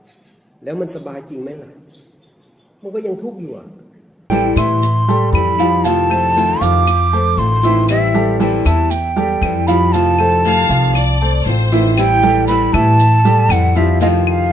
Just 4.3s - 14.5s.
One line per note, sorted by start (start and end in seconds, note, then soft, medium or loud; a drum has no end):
4.30 4.50 A1 medium
4.30 4.81 E3 medium
4.30 4.82 G3 medium
4.30 4.53 G3 medium
4.30 4.82 C4 medium
4.30 4.82 E4 medium
4.30 4.53 G4 medium
4.30 4.53 A4 medium
4.30 4.53 G5 medium
4.30 maracas soft
4.56 5.29 A2 medium
4.56 4.99 E3 medium
4.56 4.99 E4 medium
4.56 4.99 E5 medium
4.56 5.30 C6 medium
4.56 claves medium
4.56 maracas medium
4.82 muted nylon-string guitar stroke medium
4.82 maracas medium
5.08 5.50 G3 medium
5.08 5.50 G4 medium
5.08 5.51 A4 medium
5.08 maracas soft
5.33 6.54 F2 medium
5.33 5.58 E3 medium
5.33 5.58 G3 medium
5.33 5.58 C4 medium
5.33 5.57 E4 medium
5.33 5.85 B5 loud
5.33 claves medium
5.33 maracas soft
5.58 5.80 F3 medium
5.58 5.84 G3 medium
5.58 5.84 C4 medium
5.58 5.83 E4 medium
5.58 5.81 F4 medium
5.58 5.81 F5 medium
5.58 maracas medium
5.84 6.34 C3 medium
5.84 6.35 D#3 medium
5.84 6.06 F3 medium
5.84 6.35 A3 medium
5.84 6.35 C4 medium
5.84 6.06 F4 medium
5.84 6.36 F4 medium
5.84 6.06 F5 medium
5.84 6.63 A5 loud
5.84 maracas medium
6.10 6.52 A3 medium
6.10 6.52 A4 medium
6.10 6.52 C5 medium
6.10 claves medium
6.10 maracas soft
6.35 6.86 C3 medium
6.35 6.86 D#3 medium
6.35 6.86 A3 medium
6.35 6.87 C4 medium
6.35 6.87 F4 medium
6.35 maracas soft
6.61 7.34 F2 medium
6.61 7.03 F3 medium
6.61 7.03 F4 medium
6.61 7.03 F5 medium
6.61 7.40 D6 loud
6.61 maracas medium
6.87 muted nylon-string guitar stroke medium
6.87 claves medium
6.87 maracas medium
7.13 7.55 A3 medium
7.13 7.55 A4 medium
7.13 7.55 C5 medium
7.13 maracas soft
7.37 8.59 A1 medium
7.37 7.63 D#3 soft
7.37 7.63 A3 medium
7.37 7.63 C4 medium
7.37 7.62 F4 medium
7.37 7.89 C6 loud
7.37 maracas soft
7.63 7.89 D#3 medium
7.63 8.06 E3 medium
7.63 7.89 A3 medium
7.63 7.88 C4 medium
7.63 8.06 E4 medium
7.63 7.88 F4 medium
7.63 8.06 E5 medium
7.63 maracas medium
7.89 8.39 E3 medium
7.89 8.40 G3 medium
7.89 8.40 C4 medium
7.89 8.40 E4 medium
7.89 8.36 E5 medium
7.89 claves medium
7.89 maracas medium
8.14 8.36 G3 medium
8.14 8.36 G4 medium
8.14 8.36 A4 medium
8.14 maracas soft
8.40 8.90 E3 medium
8.40 8.61 G3 medium
8.40 8.90 G3 medium
8.40 8.90 C4 medium
8.40 8.91 E4 medium
8.40 8.61 G4 medium
8.40 8.61 A4 medium
8.40 maracas soft
8.65 9.38 E2 medium
8.65 9.07 E3 medium
8.65 9.08 E4 medium
8.65 9.08 E5 medium
8.65 8.92 A5 medium
8.65 claves medium
8.65 maracas medium
8.90 9.68 G5 medium
8.90 muted nylon-string guitar stroke medium
8.90 maracas medium
9.16 9.59 G3 medium
9.16 9.59 G4 medium
9.16 9.59 A4 medium
9.16 maracas soft
9.42 10.63 F2 medium
9.42 9.68 E3 medium
9.42 9.68 G3 soft
9.42 9.68 C4 medium
9.42 9.67 E4 medium
9.42 claves medium
9.42 maracas soft
9.67 9.89 F3 medium
9.67 9.94 G3 medium
9.67 9.93 C4 medium
9.67 9.92 E4 medium
9.67 9.89 F4 medium
9.67 9.89 F5 medium
9.67 9.94 B5 loud
9.67 maracas medium
9.92 10.43 C3 medium
9.92 10.44 D#3 medium
9.92 10.15 F3 medium
9.92 10.44 A3 medium
9.92 10.45 C4 medium
9.92 10.15 F4 medium
9.92 10.45 F4 medium
9.92 10.15 F5 medium
9.92 11.46 A5 loud
9.92 maracas medium
10.19 10.61 A3 medium
10.19 10.62 A4 medium
10.19 10.62 C5 medium
10.19 claves medium
10.19 maracas soft
10.44 10.95 C3 medium
10.44 10.95 D#3 medium
10.44 10.95 A3 medium
10.44 10.96 C4 medium
10.44 10.96 F4 medium
10.44 10.92 F5 loud
10.44 maracas soft
10.69 11.42 C2 medium
10.69 11.12 F3 medium
10.69 11.12 F4 medium
10.69 11.12 F5 medium
10.69 maracas medium
10.95 11.43 D5 medium
10.95 muted nylon-string guitar stroke medium
10.95 claves medium
10.95 maracas medium
11.21 11.63 A3 medium
11.21 11.63 A4 medium
11.21 11.64 C5 medium
11.21 maracas soft
11.45 12.68 A1 medium
11.45 11.71 D#3 medium
11.45 11.72 A3 soft
11.45 11.72 C4 medium
11.45 11.71 F4 medium
11.45 11.97 C5 medium
11.45 maracas soft
11.72 11.96 D#3 medium
11.72 11.93 E3 medium
11.72 11.97 A3 medium
11.72 11.97 C4 medium
11.72 11.93 E4 medium
11.72 11.97 F4 medium
11.72 11.93 E5 medium
11.72 maracas medium
11.97 12.47 E3 medium
11.97 12.48 G3 medium
11.97 12.48 C4 medium
11.97 12.48 E4 medium
11.97 12.45 G5 loud
11.97 claves medium
11.97 maracas medium
12.22 12.65 G3 medium
12.22 12.65 G4 medium
12.22 12.66 A4 medium
12.22 maracas medium
12.47 12.98 E3 medium
12.47 12.99 G3 medium
12.47 12.99 C4 medium
12.47 12.99 E4 medium
12.47 12.74 B5 loud
12.47 maracas medium
12.73 13.47 A2 medium
12.73 13.16 E3 loud
12.73 13.16 E4 medium
12.73 13.16 E5 medium
12.73 13.53 A5 loud
12.73 claves medium
12.73 maracas soft
12.99 muted nylon-string guitar stroke medium
12.99 maracas medium
13.25 13.67 G3 medium
13.25 13.67 G4 medium
13.25 13.68 A4 medium
13.25 maracas medium
13.49 14.52 F2 medium
13.49 13.75 E3 medium
13.49 13.75 G3 medium
13.49 13.75 C4 medium
13.49 13.74 E4 medium
13.49 13.78 F#5 loud
13.49 claves medium
13.49 maracas medium
13.75 13.97 F3 medium
13.75 14.01 G3 medium
13.75 14.00 C4 medium
13.75 14.00 E4 medium
13.75 13.97 F4 medium
13.75 14.01 E5 medium
13.75 13.98 F5 medium
13.75 maracas soft
14.00 14.51 C3 medium
14.00 14.51 D#3 medium
14.00 14.44 F3 medium
14.00 14.52 A3 medium
14.00 14.52 C4 medium
14.00 14.44 F4 medium
14.00 14.52 F4 medium
14.00 14.07 D#5 medium
14.00 14.44 F5 medium
14.00 maracas medium
14.27 14.52 F5 medium
14.27 claves medium